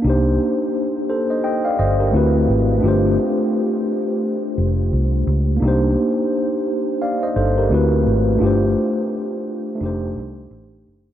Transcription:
0.00 A#3 D4
0.04 C2 D#4 G4
0.10 C5
1.09 A4 C5
1.30 C5 D#5
1.44 D#5 G5
1.65 D5 F5
1.79 G1 C5 D#5
2.00 G4 A#4
2.11 D2 A3 C4 E4
2.15 F#4 B4
2.49 G#1
2.77 A3 D4
2.83 G1 F4 G4
2.88 C5
4.58 F1
4.92 C2
5.27 C#2
5.57 A#3 D4
5.62 C2 D#4 G4
5.68 C5
7.02 D5 F5
7.23 C5 D#5
7.36 G1 A4 C5
7.58 G4 A#4
7.69 D2 A3 C4 E4 F#4
7.75 B4
8.06 G#1
8.35 A3 D4
8.41 G1 F4 G4
8.46 C5
9.75 A3 D4
9.81 F1 D#4 G4
9.86 C5
10.16 C2
10.51 A1
10.87 F#1

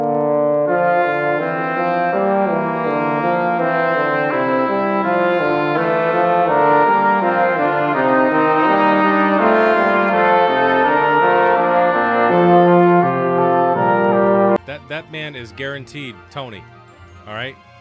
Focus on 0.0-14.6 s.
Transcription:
Already playing: D3
0.68 F3 F4
1.05 D3
1.41 E3 C4
1.77 F3
2.13 G3 A#3
2.50 E3
2.86 D3
3.23 F3
3.59 E3 C4
3.96 D3
4.31 C3 E4
4.68 G3
5.04 F3 F4
5.41 D3
5.77 E3 A3
6.13 F3
6.49 D3 D4 A#4
6.86 G3 A#3
7.21 F3 C4 F4
7.58 D3 D4
7.94 C3 D#4
8.31 D#3 C4
8.67 G3 A#3
9.03 G3 D4
9.39 A3 C4 F4
9.75 G3 A#3
10.12 F3 A3 A4
10.49 C3 D#4
10.84 D3 D4 A#4
11.21 F3 A3
11.57 F3 A#3 D4
11.94 A#2 C4
12.30 F3 A4
12.66 F4
13.03 C3 F3 G4
13.38 A4
13.75 A#2 G3 A#4
14.13 G4
14.49 F4

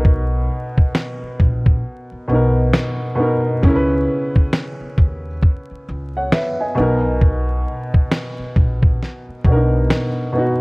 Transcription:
Already playing: B1 B2 B3 D#4 A#4
0.05 kick
0.78 kick
0.95 snare
1.23 muted upright bass stroke
1.40 A#1, kick
1.66 kick
2.12 muted upright bass stroke
2.28 B1 B2 B3
2.32 D#4 A#4
2.74 snare
3.15 B2 B3
3.20 D#4 A#4
3.62 C#2 C#3 C#4, kick
3.67 E4 A#4
3.76 B4
4.36 kick
4.53 snare
4.81 muted upright bass stroke
4.98 D#2, kick
5.42 kick
5.71 muted upright bass stroke
5.88 C#2
6.17 C#5 F#5
6.32 B4 E5, snare
6.60 D#5 G#5
6.75 B1 B2 B3
6.79 D#4 A#4
7.21 kick
7.94 kick
8.12 snare
8.39 muted upright bass stroke
8.56 A#1, kick
8.83 kick
9.03 snare
9.29 muted upright bass stroke
9.45 B1 B2 B3, kick
9.50 D4 A#4
9.56 D#4
9.90 snare
10.32 B2 B3
10.37 D#4 F#4

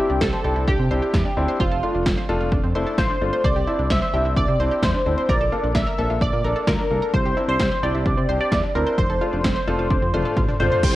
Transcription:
Already playing: G4
0.00 C4 D4 E4
0.10 C2 D4
0.21 C2 C4 A4, kick, snare
0.33 C5
0.44 C2 C4 D4 E4 G4
0.56 C2 E4
0.67 C2 D4 G4, kick
0.79 C3 C4
0.91 C2 C4 D4 E4 C5
1.02 G4
1.13 E2 E4, kick, snare
1.25 D4
1.37 D2 C4 D4 E4
1.48 C5
1.60 F1 F4 C5, kick
1.71 F1 A4
1.83 A3 D4 F4
1.95 F1 D4
2.06 F1 C4, kick, snare
2.18 C5
2.29 F1 A3 D4 F4 A4
2.41 F1 F4
2.52 F1 D4, kick
2.64 F2 C4
2.75 F1 A3 D4 E4 C5
2.87 A4
2.98 A1 F4 C5, kick, snare
3.10 D4
3.21 G1 A3 C4 D4 F4
3.33 C5
3.44 C2 C5 D5, kick
3.56 C2 G4
3.67 C4 D4 E4
3.79 C2 D4
3.90 C2 C4 E5, kick, snare
4.02 C5
4.14 C2 C4 D4 E4 G4
4.25 C2 E4
4.37 C2 D4 D5, kick
4.48 C3 C4
4.60 C2 C4 D4 E4 C5
4.71 G4
4.83 E2 E4 C5, kick, snare
4.94 D4
5.06 D2 C4 D4 E4
5.18 C5
5.29 A#1 A#4 D5, kick
5.41 A#1 A4
5.52 A#3 D4 F4 A4
5.64 A#1 D4
5.75 A#1 A#3 E5, kick, snare
5.87 A#4
5.98 A#1 A#3 D4 A4
6.10 A#1 F4
6.21 A#1 D4 D5, kick
6.33 A#2 A#3
6.44 A#1 A#3 D4 A4 A#4
6.56 A4
6.67 D2 F4 A#4, kick, snare
6.79 D4
6.90 C2 A#3 D4 A4
7.02 A#4
7.14 C2 C5, kick
7.25 C2 G4
7.37 C4 D4 E4
7.48 C2 D4 C5
7.60 C2 C4, kick, snare
7.72 C5
7.83 C2 C4 D4 E4 G4 D5
7.94 C2 E4
8.06 C2 D4, kick
8.17 C3 C4
8.29 C2 C4 D4 G4 C5
8.41 G4 D5
8.52 E2 E4, kick, snare
8.64 D4
8.75 D2 C4 D4 E4 A#4
8.87 C5
8.98 F1 C5, kick
9.10 F1 A4
9.21 A3 D4 F4
9.33 F1 D4
9.44 F1 C4, kick, snare
9.56 C5
9.67 F1 A3 D4 F4 A4
9.79 F1 F4
9.90 F1 D4, kick, high tom
10.02 F2 C4
10.14 F1 A3 D4 F4 C5, mid tom
10.25 A4
10.37 A1 F4, kick, mid tom
10.48 D4, mid tom
10.60 G1 A3 C4 D4 F4 C5, floor tom
10.71 C5, floor tom
10.83 C2 C3 C4 E4 G4 G5, kick, closed hi-hat, crash, downlifter

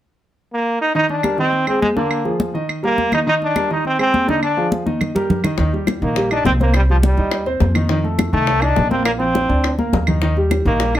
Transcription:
0.53 A#3
0.81 D#4
0.95 D#3 D#4 D#5, high conga
1.09 D4, high conga
1.23 G3 G4 A#4, high conga, claves
1.38 D#3 C4 D#4 D#5, high conga
1.53 high conga
1.67 G#3 C4 G#4 C5, high conga, claves
1.82 G#3, high conga
1.96 D3 A#3 D4 D5, high conga
2.11 high conga, claves
2.25 F3 F4 G#4, high conga
2.40 high conga
2.54 D#3 D#4 D#5, high conga
2.69 high conga, claves
2.83 G3 A#3 G4 A#4, high conga
2.98 high conga
3.12 D#3 D#4 D#5, high conga, claves
3.27 D#3 D#4 D#5, high conga
3.42 D4, high conga
3.56 G3 G4 A#4, high conga, claves
3.70 D#3 D#4 D#5, high conga
3.85 C4, high conga
3.99 G#3 C4 G#4 C5, high conga, claves
4.14 high conga
4.28 D3 D4 D#4 D5, high conga
4.43 D4, high conga, claves
4.57 F3 F4 G#4, high conga
4.72 high conga
4.86 D#3 D#4 D#5, high conga
5.01 low conga, claves
5.15 G3 G4 A#4, low conga
5.30 low conga
5.44 D#3 D#4 D#5, low conga, claves
5.58 D#2 D#3 D#4, high bongo, high conga
5.73 G3 G4, high conga
5.87 high bongo, high conga, claves
6.02 A#1 D#3 A#3 D#4, high bongo, high conga
6.16 G3 G4, high bongo, high conga
6.31 D4 D#4 D#5, high bongo, high conga, claves
6.45 C2 C4, high bongo, low bongo, high conga
6.60 A#3 C4 C5, high bongo, high conga
6.74 G3, high bongo, high conga, claves
6.90 F3 G3 G4, high conga
7.03 G3, high bongo, high conga
7.17 D#2 D#4 D#5, high bongo, high conga
7.32 high bongo, high conga, claves
7.46 C4 C5, high bongo, high conga
7.60 F2, high bongo, low bongo, high conga
7.75 D#3 D#4, high bongo, high conga, claves
7.89 D#3 D#4, high bongo, high conga
8.04 A3 A4, high conga
8.19 high bongo, high conga, claves
8.32 C2 D#3 A3 D#4, high bongo, high conga
8.47 A3 A4, high bongo, high conga
8.62 D4 D#4 D#5, high bongo, high conga, claves
8.76 A#1, high bongo, low bongo, high conga
8.90 A#3 C4 A#4, high bongo, high conga
9.05 A#3, high bongo, high conga, claves
9.19 F3 C4 F4, high conga
9.35 high bongo, high conga
9.49 D2 D4 D5, high bongo, high conga
9.64 high bongo, high conga, claves
9.79 A#3 A#4, high bongo, high conga
9.93 D#2, high bongo, low bongo
10.07 D#3 D#4, high bongo, low conga, claves
10.22 D#3 D#4, high bongo, high conga
10.37 G3 G4, high conga
10.51 high bongo, high conga, claves
10.65 A#1 D#3 A#3 D#4, high bongo, high conga
10.80 G3 G4, high bongo, high conga
10.95 D#4 D#5, high bongo, high conga, claves

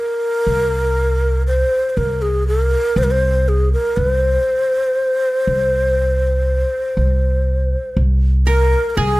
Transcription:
Already playing: A#4
0.47 C2
1.47 C5
1.89 C5
1.97 C2 A#4
2.22 G#4
2.47 A#4
2.96 C2 C5
3.03 A#4
3.11 C5
3.48 G#4
3.73 A#4
3.97 C2 B4
4.11 C5
5.47 C2
6.97 C2
7.97 C2
8.47 A#4
8.90 A#4
8.96 C2 G#4

